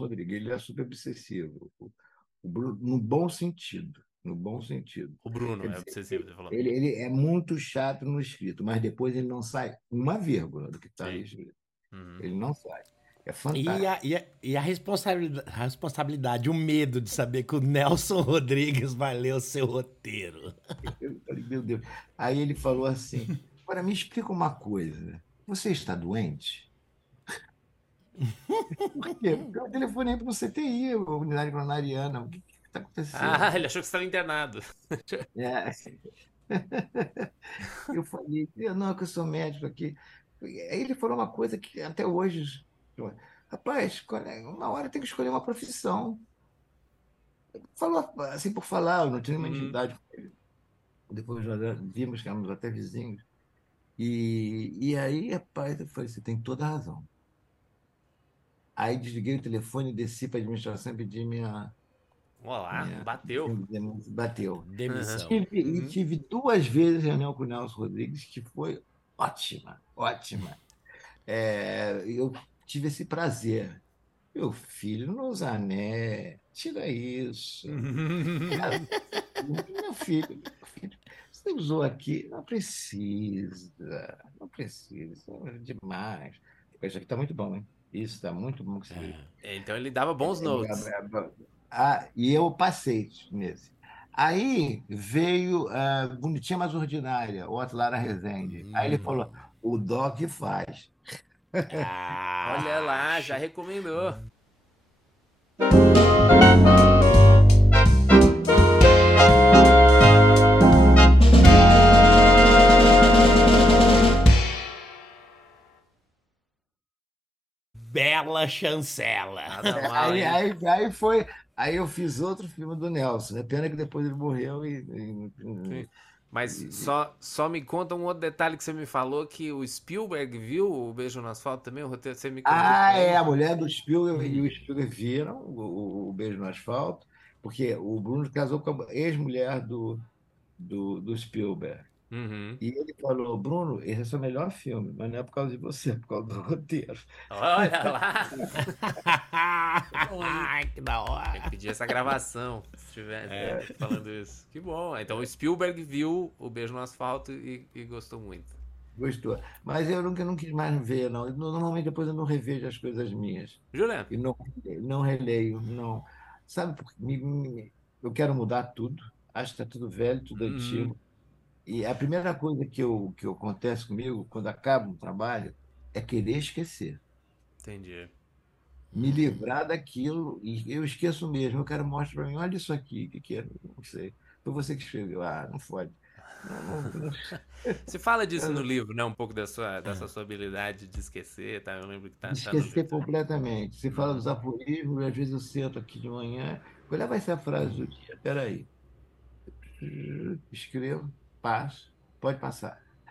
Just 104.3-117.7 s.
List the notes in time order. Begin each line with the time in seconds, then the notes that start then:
105.60 G3 C4 D#4 A#4
105.71 F1 F3 G#3 C4 D#4 F4 G4 C5, kick, open hi-hat
105.94 C4 F4 G#4 D#5, snare, ride
106.19 G#1
106.28 F1 F#3 A3 C4 D#4 F4 G#4 C5 F5
106.40 F#1 D#4 A4 C5 F#5, kick, open hi-hat
106.65 C4 F#4 A4 D#5
106.77 cross-stick, closed hi-hat
107.00 A#3 F4 G4 C#5, open hi-hat
107.14 G1, kick, open hi-hat
107.50 closed hi-hat
107.72 A#4 C5 E5 G5
107.85 C2, kick, open hi-hat
108.09 G3 A#3 C4 E4 G4 A#4 C5 E5 G5
108.21 E2, cross-stick, closed hi-hat
108.45 G#3 D#4 F4 A#4, open hi-hat
108.58 F2, kick, open hi-hat
108.81 G#3 D#4 F4 C5, kick, crash
109.16 D#4 G#4 C5 D#5 F5
109.28 C2, kick, open hi-hat
109.52 F3 G#3 C4 D#4 G4 G#4 C5 D#5 F5
109.65 cross-stick, closed hi-hat
109.88 open hi-hat
110.00 G#1 G#4 C5 D#5 F5, kick, open hi-hat
110.36 closed hi-hat
110.60 F3 G#3 C4 D#4 G5, open hi-hat
110.72 C2, kick, open hi-hat
110.97 G#4 C5 D#5 F5
111.20 snare
111.32 F2, snare
111.40 F3
111.44 F1 G#3 D#4 G#4 C5 D#5 F5, kick, crash
111.52 D#4
111.59 G5
111.69 snare
111.75 snare
111.81 snare
111.92 snare
112.03 snare
112.11 snare
112.17 snare
112.25 snare
112.36 snare
112.45 snare
112.50 snare
112.58 snare
112.69 snare
112.78 snare
112.84 snare
112.91 snare
113.02 snare
113.13 snare
113.18 snare
113.24 snare
113.35 snare
113.46 snare
113.52 snare
113.58 snare
113.68 snare
113.79 snare
113.87 snare
113.93 snare
114.02 snare
114.26 kick, crash